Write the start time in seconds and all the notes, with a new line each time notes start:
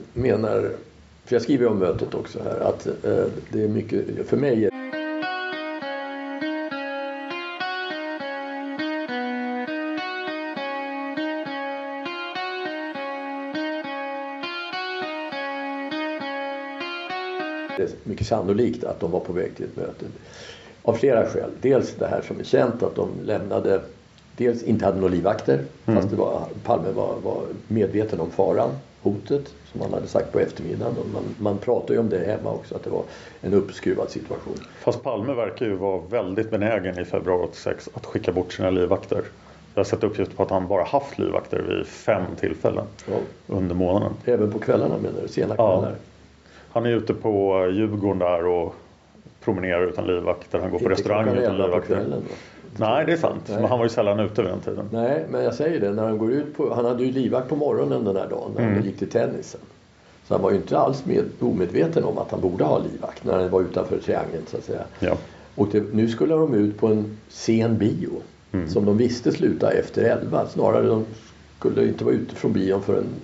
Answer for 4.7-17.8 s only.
Already playing: C4
4.93 D#4
5.22 F#4
5.52 D#4
5.82 C#4
6.41 D#4
6.71 C#4
7.30 F4
7.60 F#4
7.90 D#4
8.20 C#4
8.79 D#4
9.08 B3
9.67 D#4
9.97 F#4
10.27 D#4
10.57 C#4
11.17 D#4
11.46 C#4
12.06 F4
12.35 F#4
12.65 D#4
12.95 C#4
13.55 D#4
13.84 C#4
14.43 F4
14.73 F#4
15.02 D#4
15.32 C#4
15.91 D#4
16.21 C#4
16.80 F4
17.10 F#4
17.39 D#4
17.69 C#4